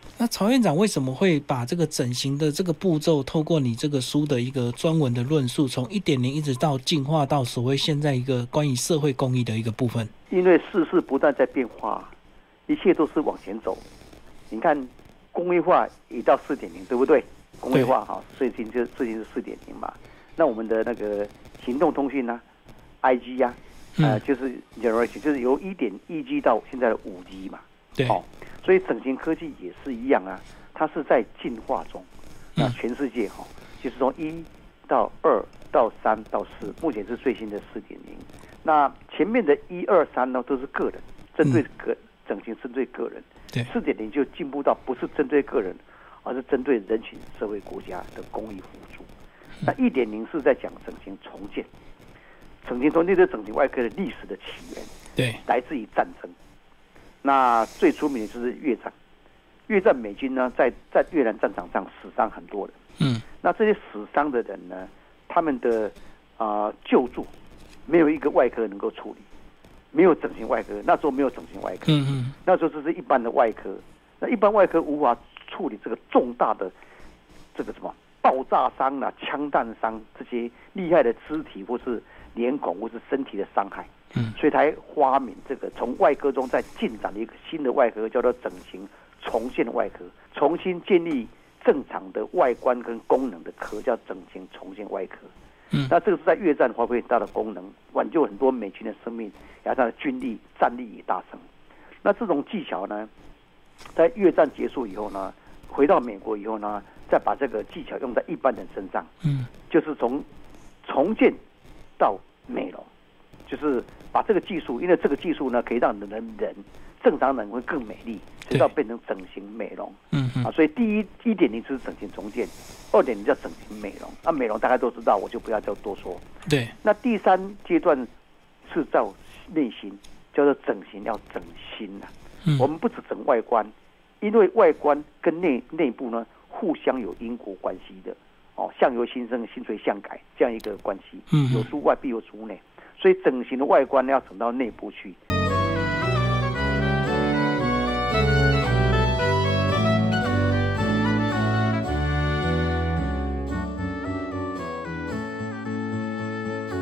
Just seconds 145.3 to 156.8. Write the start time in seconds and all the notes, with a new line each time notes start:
Already playing: F#1 F#2 A3 D#4 A4 D#5 D#6
145.45 B3 E4 G4
145.49 G1 G2 E3 C#5 E5 C#6
145.76 B4 B5
146.02 B1 B2 G3 E5 G5 E6
146.16 D5 D6
146.42 C#5 C#6
146.55 C#2 C#3 G3 B4 E5 B5
146.81 G4 G5
147.03 B3 D4 F#4
147.07 D2 D3 F#3 A4 F#5 A5
147.33 B4 B5
147.60 B1 B2 B3 C#5 F#5 C#6
147.86 D5 D6
148.09 A3 E4 A4 E6
148.13 C#2 C#3 A3 E5
148.26 F#5 F#6
148.53 E5 E6
148.61 G3 B3 D4 G4
148.65 B1 B2 G4 E5 G5
148.92 A4 A5
149.18 G1 G2 G3 B4 B5
149.45 C#5 C#6
149.67 C#4 A4
149.72 A1 A2 F#3 D5 D6
149.85 E5 E6
150.12 F#5 F#6
150.21 B3 D4 G4 F#5
150.25 G1 G2 F#4 D5
150.51 G4 G5
150.74 A1 A2 A3 D4 F#4 A4 A5
150.79 A2 D5
151.04 B4 B5
151.19 A4 A5
151.29 A3 C#4 E4 F#4 F#5
151.33 A1 A2 E5
151.73 E4 E5
151.83 A3 D4 F#4 D5 F#5
151.87 D2 D3 F#4
152.42 E2 E3
152.97 C#2 C#3
153.47 A3 D4 F#4
153.51 F#2 A3 D4 A5
153.78 F#2 C#4 D4 A4 A5
154.04 F#2 D4 G4 E5 A5
154.31 F#2 D4 F#4 D5 A5
154.55 E2 B3 E4 C#5 G5
154.85 E2 B3 D4 B4 G5
155.07 A3 C#4 E4
155.12 A2 C#4 A4 A5
155.38 A2 C#4 A5
155.51 B3 G4
155.65 A2 C#4 A4 A5
155.92 A2 C#4 A5
156.18 A2 C#4 A5
156.45 A2 C#4 A5
156.68 A3 C#4 F#4
156.72 F#2 A3 C#4 F#4 A5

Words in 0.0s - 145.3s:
那曹院长为什么会把这个整形的这个步骤，透过你这个书的一个专文的论述，从一点零一直到进化到所谓现在一个关于社会公益的一个部分？因为世事不断在变化，一切都是往前走。你看，工业化已到四点零，对不对？工业化哈，最近就最近是四点零嘛。那我们的那个行动通讯呢 G 呀，呃，就是 generation，就是由一点一 G 到现在的五 G 嘛。对。哦，所以整形科技也是一样啊，它是在进化中。那全世界哈，就是从一到二到三到四，目前是最新的四点零。那前面的一二三呢，都是个人针对个整形，针对个人。对。四点零就进步到不是针对个人，而是针对人群、社会、国家的公益辅助。那一点零是在讲整形重建，整形重建是整形外科的历史的起源。对。来自于战争。那最出名的就是越战，越战美军呢在在越南战场上死伤很多人。嗯。那这些死伤的人呢，他们的啊救助没有一个外科能够处理，没有整形外科，那时候没有整形外科。嗯嗯。那时候这是一般的外科，那一般外科无法处理这个重大的这个什么爆炸伤啊、枪弹伤这些厉害的肢体或是脸孔或是身体的伤害。嗯，所以才发明这个从外科中再进展的一个新的外科，叫做整形重建外科，重新建立正常的外观跟功能的科，叫整形重建外科。嗯，那这个是在越战发挥很大的功能，挽救很多美军的生命，然后他的军力战力也大升。那这种技巧呢，在越战结束以后呢，回到美国以后呢，再把这个技巧用在一般人身上。嗯，就是从重建到美容。就是把这个技术，因为这个技术呢，可以让人人正常人会更美丽，直到变成整形美容。嗯嗯。啊，所以第一一点零是整形重建，二点零叫整形美容。那美容大家都知道，我就不要再多说。对。那第三阶段是造内心，叫做整形要整心呐。嗯。我们不只整外观，因为外观跟内内部呢互相有因果关系的。哦，相由心生，心随相改这样一个关系。嗯。有出外必有出内。所以整形的外观呢，要整到内部去，